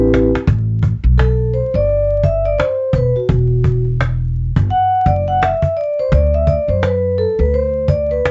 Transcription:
0.00 0.31 A1 medium
0.00 0.27 C4 medium
0.00 0.28 E4 medium
0.00 0.29 G4 medium
0.00 0.29 B4 medium
0.14 cajon slap loud
0.35 cajon slap medium
0.47 0.91 A1 loud
0.47 cajon bass loud
0.83 cajon bass medium
1.04 1.59 B1 medium
1.04 cajon slap soft
1.18 1.54 A4 medium
1.18 cajon slap loud
1.54 1.75 C5 medium
1.74 2.55 G1 medium
1.74 2.21 D5 medium
1.74 cajon slap soft
1.89 cajon slap soft
2.23 2.46 E5 medium
2.23 cajon bass medium
2.44 2.58 D5 loud
2.44 cajon slap soft
2.58 2.95 C5 medium
2.58 cajon slap loud
2.93 3.10 E1 medium
2.93 3.17 B4 medium
2.93 cajon bass medium
3.15 3.82 F#4 medium
3.15 cajon slap soft
3.29 4.52 E1 loud
3.29 cajon bass loud
3.64 cajon bass medium
3.85 cajon slap soft
4.01 cajon slap loud
4.56 4.67 G1 medium
4.56 cajon bass loud
4.70 5.07 F#5 loud
4.70 cajon slap soft
5.06 5.50 F#1 medium
5.06 5.16 D5 medium
5.06 cajon bass medium
5.27 5.42 F#5 medium
5.27 cajon slap soft
5.42 5.74 E5 medium
5.42 cajon slap loud
5.62 cajon bass medium
5.77 5.98 D5 medium
5.99 6.13 C5 medium
5.99 cajon slap soft
6.12 6.56 D2 loud
6.12 6.32 D5 medium
6.12 cajon bass loud
6.34 6.48 E5 loud
6.47 6.69 D5 medium
6.47 cajon bass medium
6.68 7.23 F#2 medium
6.68 6.83 C5 medium
6.68 cajon slap soft
6.83 7.19 B4 medium
6.83 cajon slap loud
7.18 7.40 A4 loud
7.39 8.19 D2 medium
7.39 7.52 B4 medium
7.39 cajon slap soft
7.53 7.86 C5 medium
7.53 cajon slap soft
7.88 8.10 D5 medium
7.88 cajon bass medium
8.09 8.31 B4 medium
8.09 cajon slap soft
8.25 cajon slap loud

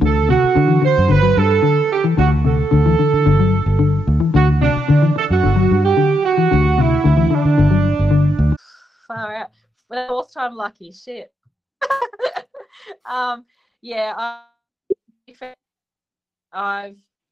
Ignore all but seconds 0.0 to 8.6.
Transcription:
0.01 0.35 D2 medium
0.01 0.19 D3 medium
0.06 0.29 A4 medium
0.29 0.46 C3 medium
0.29 0.80 F#4 medium
0.44 muted fingered electric bass stroke soft
0.55 0.64 D3 medium
0.55 0.78 D3 medium
0.68 0.77 E3 medium
0.82 1.00 D3 medium
0.82 1.09 C5 loud
0.98 1.08 F#2 medium
1.08 1.33 G1 medium
1.08 1.18 D3 medium
1.08 1.37 B4 loud
1.23 1.41 F#3 medium
1.37 1.59 G2 medium
1.37 1.92 A4 medium
1.62 1.81 D3 medium
1.92 2.04 G4 medium
2.04 2.13 E3 medium
2.17 2.63 D2 loud
2.17 2.35 D3 medium
2.17 2.30 F#4 medium
2.45 2.62 C3 medium
2.45 4.04 A4 medium
2.71 2.95 D2 medium
2.71 2.80 D3 medium
2.86 2.95 E3 medium
2.99 3.17 D3 medium
3.14 3.24 D3 medium
3.26 3.60 G1 medium
3.26 3.35 D3 medium
3.40 3.57 F#3 medium
3.66 4.00 G1 medium
3.79 3.97 D3 medium
4.07 4.19 D2 medium
4.20 4.29 E3 medium
4.34 4.68 D2 medium
4.34 4.52 D3 medium
4.34 4.47 F#4 medium
4.61 4.79 C3 medium
4.61 5.12 D4 medium
4.76 muted fingered electric bass stroke soft
4.88 4.97 D3 medium
4.88 5.12 D3 medium
5.02 5.11 E3 medium
5.16 5.24 A4 medium
5.16 muted clean electric guitar stroke medium
5.30 5.41 F#2 medium
5.30 5.81 F#4 medium
5.43 5.66 G1 medium
5.43 5.52 D3 medium
5.56 5.74 F#3 medium
5.71 5.93 G2 medium
5.84 6.21 G4 medium
5.97 6.14 D3 medium
6.25 6.78 F#4 loud
6.37 6.46 E3 medium
6.51 6.97 D2 loud
6.51 6.69 D3 medium
6.78 6.95 C3 medium
6.78 7.33 E4 medium
7.04 7.27 D2 medium
7.04 7.13 D3 medium
7.17 7.26 E3 medium
7.30 7.48 D3 medium
7.30 8.40 D4 medium
7.45 7.56 D3 medium
7.58 7.92 G1 medium
7.58 7.67 D3 medium
7.71 7.89 F#3 medium
7.99 8.32 G1 medium
8.11 8.29 D3 medium
8.39 8.50 D2 medium
8.52 muted clean electric guitar stroke medium

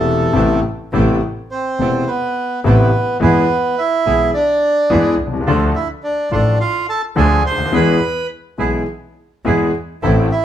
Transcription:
0.00 0.30 E1 medium
0.00 0.30 E2 medium
0.00 0.28 C3 medium
0.00 0.29 A3 medium
0.00 0.60 A3 medium
0.00 0.30 B3 medium
0.00 0.31 E4 medium
0.00 0.30 A4 medium
0.00 0.60 A4 medium
0.33 0.58 A1 medium
0.33 0.59 A1 medium
0.33 0.58 A2 medium
0.33 0.58 C3 medium
0.33 0.59 A3 medium
0.33 0.58 B3 medium
0.33 0.59 B3 medium
0.33 0.59 C4 medium
0.33 0.58 E4 medium
0.33 0.59 A4 medium
0.92 1.17 A1 medium
0.92 1.17 A2 medium
0.92 1.17 C3 medium
0.92 1.17 A3 medium
0.92 1.17 B3 medium
0.92 1.17 C4 medium
0.92 1.17 E4 medium
0.92 1.17 A4 medium
1.51 2.05 C4 medium
1.51 2.10 C5 medium
1.79 2.03 E1 soft
1.79 2.04 E1 medium
1.79 2.03 E2 soft
1.79 2.03 C3 soft
1.79 2.03 A3 soft
1.79 2.03 B3 soft
1.79 2.04 B3 medium
1.79 2.04 C4 soft
1.79 2.04 E4 soft
1.79 2.04 A4 medium
2.07 2.61 B3 medium
2.07 2.60 B4 medium
2.64 2.88 A1 medium
2.64 2.88 A2 medium
2.64 2.88 C3 medium
2.64 2.88 A3 medium
2.64 2.88 B3 medium
2.64 2.89 B3 medium
2.64 3.18 B3 medium
2.64 2.89 C4 medium
2.64 2.88 E4 medium
2.64 2.89 A4 medium
2.64 3.17 B4 medium
3.20 3.44 E2 medium
3.20 3.45 E2 loud
3.20 3.44 E3 medium
3.20 3.44 G#3 medium
3.20 3.44 B3 medium
3.20 3.45 B3 medium
3.20 3.45 E4 medium
3.20 3.45 G#4 medium
3.20 3.80 B4 medium
3.24 3.75 B3 medium
3.78 4.31 E4 medium
3.78 4.30 E5 medium
4.06 4.29 B1 medium
4.06 4.30 B1 soft
4.06 4.30 B2 soft
4.06 4.29 E3 soft
4.06 4.30 G#3 soft
4.06 4.29 B3 medium
4.06 4.30 B3 soft
4.06 4.29 E4 soft
4.06 4.29 G#4 medium
4.06 4.30 G#4 medium
4.34 5.15 D4 medium
4.34 5.14 D5 medium
4.90 5.14 E2 medium
4.90 5.14 E3 medium
4.90 5.14 G#3 medium
4.90 5.14 B3 medium
4.90 5.14 E4 medium
4.90 5.14 G#4 medium
5.19 5.46 C2 soft
5.27 5.33 B1 soft
5.33 5.40 C2 medium
5.40 5.47 C#2 medium
5.46 5.70 D2 medium
5.46 5.71 D2 medium
5.46 5.71 D3 medium
5.46 5.71 F3 medium
5.46 5.71 A3 medium
5.46 5.70 D4 medium
5.46 5.71 D4 medium
5.46 5.70 F4 medium
5.46 5.70 A4 medium
5.46 5.71 A4 medium
5.75 5.88 E4 medium
5.75 5.88 E5 medium
6.03 6.29 D4 medium
6.03 6.32 D5 medium
6.31 6.55 A1 medium
6.31 6.55 A1 soft
6.31 6.55 A2 medium
6.31 6.55 F3 soft
6.31 6.55 A3 soft
6.31 6.55 D4 medium
6.31 6.55 D4 soft
6.31 6.59 D4 medium
6.31 6.55 F4 medium
6.31 6.55 A4 medium
6.31 6.56 A4 medium
6.31 6.59 D5 medium
6.60 6.86 F4 medium
6.60 6.87 F5 medium
6.89 7.02 A4 medium
6.89 7.02 A5 loud
7.16 7.40 D2 medium
7.16 7.40 D3 medium
7.16 7.40 F3 medium
7.16 7.40 A3 medium
7.16 7.40 D4 medium
7.16 7.40 F4 medium
7.16 7.43 G#4 medium
7.16 7.40 A4 medium
7.16 7.43 G#5 medium
7.44 7.72 D2 soft
7.44 7.72 C5 medium
7.44 7.75 C6 loud
7.51 7.59 C#2 soft
7.58 7.66 D2 medium
7.66 7.73 D#2 medium
7.72 7.97 E2 medium
7.72 7.97 E3 medium
7.72 7.97 G#3 medium
7.72 7.97 B3 medium
7.72 7.97 E4 medium
7.72 7.97 G#4 medium
7.72 8.27 B4 medium
7.72 8.27 B5 medium
8.58 8.83 B1 medium
8.58 8.83 B1 soft
8.58 8.83 B2 soft
8.58 8.82 E3 soft
8.58 8.82 G#3 soft
8.58 8.83 B3 soft
8.58 8.83 E4 medium
8.58 8.83 G#4 medium
8.58 8.83 G#4 soft
9.44 9.69 E2 medium
9.44 9.69 E3 medium
9.44 9.69 G#3 medium
9.44 9.69 B3 medium
9.44 9.70 E4 medium
9.44 9.69 G#4 medium
9.44 9.70 G#4 medium
10.02 10.27 A1 medium
10.02 10.27 A2 medium
10.02 10.27 E3 medium
10.02 10.27 A3 medium
10.02 10.27 C4 medium
10.02 10.27 E4 medium
10.02 10.27 A4 medium
10.31 10.44 E4 medium
10.31 10.44 E5 medium

